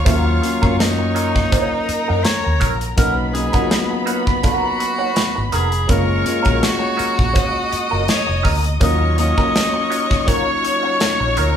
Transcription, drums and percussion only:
0.06 kick, closed hi-hat
0.43 closed hi-hat
0.63 kick
0.80 snare, closed hi-hat
1.16 closed hi-hat
1.36 kick, snare
1.52 kick, closed hi-hat
1.89 closed hi-hat
2.25 snare, closed hi-hat
2.61 kick, closed hi-hat
2.81 closed hi-hat
2.98 kick, closed hi-hat
3.35 closed hi-hat
3.53 kick, closed hi-hat
3.71 snare, closed hi-hat
4.07 closed hi-hat
4.27 kick
4.43 kick, closed hi-hat
4.80 closed hi-hat
5.16 snare, closed hi-hat
5.52 closed hi-hat
5.72 closed hi-hat
5.89 kick, closed hi-hat
6.26 closed hi-hat
6.45 kick, closed hi-hat
6.63 snare, closed hi-hat
6.99 closed hi-hat
7.19 kick
7.36 kick, closed hi-hat
7.73 closed hi-hat
8.08 snare, closed hi-hat
8.45 kick, open hi-hat
8.64 closed hi-hat
8.81 kick, closed hi-hat
9.18 closed hi-hat
9.38 kick
9.56 snare, closed hi-hat
9.92 closed hi-hat
10.11 kick, snare
10.28 kick, closed hi-hat
10.65 closed hi-hat
11.00 snare, closed hi-hat
11.37 closed hi-hat

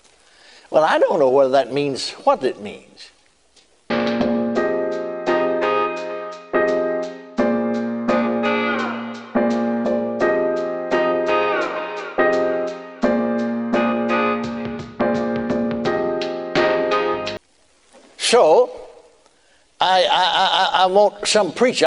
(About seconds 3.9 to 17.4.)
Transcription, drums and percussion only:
4.06 snare, closed hi-hat
4.21 kick, closed hi-hat
4.55 maracas
4.92 maracas
5.27 maracas
5.62 maracas
5.97 maracas
6.32 maracas
6.68 maracas
7.03 maracas
7.38 maracas
7.74 maracas
8.09 maracas
8.44 maracas
8.79 maracas
9.14 maracas
9.51 maracas
9.85 maracas
10.20 maracas
10.56 maracas
10.91 maracas
11.27 maracas
11.61 maracas
11.97 maracas
12.33 maracas
12.67 maracas
13.02 maracas
13.39 maracas
13.73 maracas
14.09 maracas
14.44 kick, maracas
14.65 kick
14.79 kick, maracas
15.01 kick
15.14 kick, maracas
15.36 kick
15.50 kick, maracas
15.71 kick
15.85 kick, closed hi-hat, maracas
16.21 closed hi-hat, maracas
16.55 snare, closed hi-hat, maracas
16.91 closed hi-hat, maracas
17.26 closed hi-hat, maracas

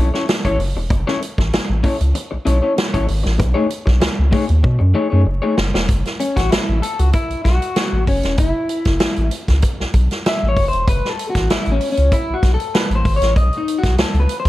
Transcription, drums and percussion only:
0.14 snare
0.29 snare, closed hi-hat
0.45 kick, closed hi-hat
0.60 open hi-hat
0.90 kick, closed hi-hat
1.08 snare
1.22 closed hi-hat
1.38 kick, snare
1.53 snare, closed hi-hat
1.84 kick, open hi-hat
2.01 closed hi-hat
2.15 closed hi-hat
2.46 closed hi-hat
2.78 snare, closed hi-hat
2.94 kick, closed hi-hat
3.08 open hi-hat
3.26 snare
3.40 kick, closed hi-hat
3.70 closed hi-hat
3.87 kick, snare
4.01 snare, closed hi-hat
4.32 kick, open hi-hat
4.49 closed hi-hat
4.64 kick
5.58 snare
5.75 snare
5.89 kick, closed hi-hat
6.05 snare, closed hi-hat
6.20 closed hi-hat
6.37 kick, snare, closed hi-hat
6.52 snare, closed hi-hat
6.83 closed hi-hat
6.99 closed hi-hat
7.13 kick, closed hi-hat
7.30 closed hi-hat
7.45 kick, snare, closed hi-hat
7.62 closed hi-hat
7.76 snare, closed hi-hat
8.07 kick, open hi-hat
8.23 snare, closed hi-hat
8.38 kick, closed hi-hat
8.69 closed hi-hat
8.85 kick, snare, closed hi-hat
9.00 snare, closed hi-hat
9.16 closed hi-hat
9.31 closed hi-hat
9.48 kick, snare, closed hi-hat
9.62 kick, closed hi-hat
9.80 snare
9.94 kick, closed hi-hat
10.11 snare, closed hi-hat
10.26 snare, closed hi-hat
10.57 kick, open hi-hat
10.73 closed hi-hat
10.88 kick, closed hi-hat
11.05 snare
11.19 closed hi-hat
11.35 kick, snare, closed hi-hat
11.50 snare, closed hi-hat
11.66 closed hi-hat
11.81 open hi-hat
11.97 closed hi-hat
12.12 kick, closed hi-hat
12.43 kick, snare, closed hi-hat
12.60 closed hi-hat
12.75 snare, closed hi-hat
12.91 closed hi-hat
13.05 kick, open hi-hat
13.22 snare, closed hi-hat
13.36 kick, closed hi-hat
13.53 closed hi-hat
13.68 closed hi-hat
13.83 kick, snare, closed hi-hat
13.98 snare, closed hi-hat
14.14 closed hi-hat
14.29 closed hi-hat

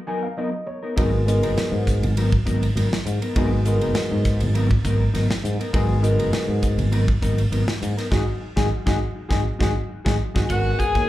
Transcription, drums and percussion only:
0.98 kick, ride
1.28 hi-hat pedal, ride
1.43 ride
1.58 snare, ride
1.87 kick, snare, hi-hat pedal, ride
2.03 ride
2.17 ride
2.32 kick
2.47 kick, hi-hat pedal, ride
2.63 ride
2.77 ride
2.93 snare
3.06 hi-hat pedal, ride
3.22 ride
3.36 kick, ride
3.65 hi-hat pedal, ride
3.81 ride
3.95 snare, ride
4.25 kick, snare, hi-hat pedal, ride
4.40 ride
4.55 ride
4.71 kick
4.85 kick, hi-hat pedal, ride
5.15 snare, ride
5.31 snare
5.45 hi-hat pedal, ride
5.61 ride
5.74 kick, ride
6.04 hi-hat pedal, ride
6.19 ride
6.33 snare, ride
6.63 kick, hi-hat pedal, ride
6.79 ride
6.92 ride
7.08 kick
7.22 kick, hi-hat pedal, ride
7.38 ride
7.52 ride
7.68 snare
7.83 hi-hat pedal, ride
7.98 snare, ride
8.12 kick, snare
8.57 kick, snare
8.87 kick, snare
9.31 kick, snare
9.61 kick, snare
10.06 kick, snare
10.36 kick, snare
10.50 kick, hi-hat pedal, ride
10.80 kick, hi-hat pedal, ride
10.95 kick, snare, ride

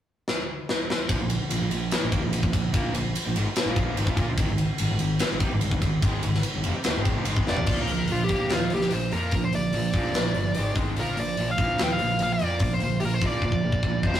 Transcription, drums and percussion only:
0.28 snare
0.69 snare
0.90 snare
1.09 kick, ride
1.30 ride
1.50 ride
1.71 ride
1.91 snare, ride
2.12 kick, ride
2.33 ride
2.43 kick
2.53 kick, ride
2.74 kick, ride
2.95 ride
3.15 ride
3.36 ride
3.56 snare, ride
3.76 kick, ride
3.97 ride
4.07 kick
4.17 kick, ride
4.38 kick, ride
4.58 ride
4.78 ride
4.99 ride
5.19 snare, ride
5.40 kick, ride
5.61 ride
5.71 kick
5.82 kick, ride
6.02 kick, ride
6.23 ride
6.34 snare
6.43 ride
6.64 ride
6.84 snare, ride
7.05 kick, ride
7.25 ride
7.36 kick
7.47 snare
7.57 floor tom
7.66 kick, crash
7.87 open hi-hat
8.08 open hi-hat
8.29 kick, open hi-hat
8.50 snare, open hi-hat
8.70 open hi-hat
8.81 snare
8.91 open hi-hat
9.12 open hi-hat
9.31 kick, open hi-hat
9.53 open hi-hat
9.73 open hi-hat
9.93 kick, open hi-hat
10.14 snare, open hi-hat
10.35 open hi-hat
10.55 open hi-hat
10.75 kick, open hi-hat
10.97 open hi-hat
11.17 open hi-hat
11.37 open hi-hat
11.58 kick, open hi-hat
11.78 snare, open hi-hat
11.99 open hi-hat
12.19 open hi-hat
12.39 open hi-hat
12.59 kick, open hi-hat
12.80 open hi-hat
13.00 open hi-hat
13.21 kick, open hi-hat
13.42 kick
13.52 kick
13.72 kick
13.83 kick
14.03 kick
14.14 snare

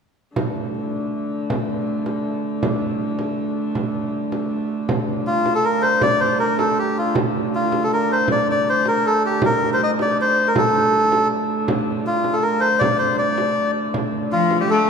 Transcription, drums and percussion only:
0.36 frame drum
0.55 frame drum
0.75 frame drum
1.50 frame drum
1.69 frame drum
1.87 frame drum
2.06 frame drum
2.63 frame drum
2.82 frame drum
3.00 frame drum
3.19 frame drum
3.75 frame drum
4.32 frame drum
4.51 frame drum
4.89 frame drum
5.26 frame drum
5.46 frame drum
5.83 frame drum
6.01 frame drum
6.40 frame drum
6.59 frame drum
6.97 frame drum
7.15 frame drum
7.53 frame drum
7.72 frame drum
8.10 frame drum
8.28 frame drum
8.47 frame drum
8.67 frame drum
8.85 frame drum
9.42 frame drum
9.80 frame drum
9.99 frame drum
10.37 frame drum
10.56 frame drum
10.94 frame drum
11.12 frame drum
11.50 frame drum
11.68 frame drum
12.06 frame drum
12.24 frame drum
12.62 frame drum
12.81 frame drum
13.38 frame drum
13.76 frame drum
13.94 frame drum
14.32 frame drum
14.51 frame drum

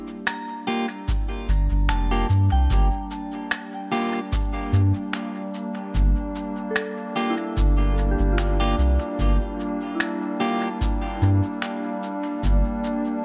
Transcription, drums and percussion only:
0.27 finger snap, shaker
1.08 kick, shaker
1.49 shaker
1.89 finger snap, shaker
2.30 shaker
2.70 kick, shaker
3.11 shaker
3.51 finger snap, shaker
4.32 kick, shaker
4.73 shaker
5.13 finger snap, shaker
5.54 shaker
5.95 kick, shaker
6.35 shaker
6.76 finger snap, shaker
7.16 shaker
7.57 kick, shaker
7.98 shaker
8.38 finger snap, shaker
8.79 shaker
9.19 kick, shaker
9.60 shaker
10.00 finger snap, shaker
10.81 kick, shaker
11.22 shaker
11.62 finger snap, shaker
12.03 shaker
12.43 kick, shaker
12.84 shaker

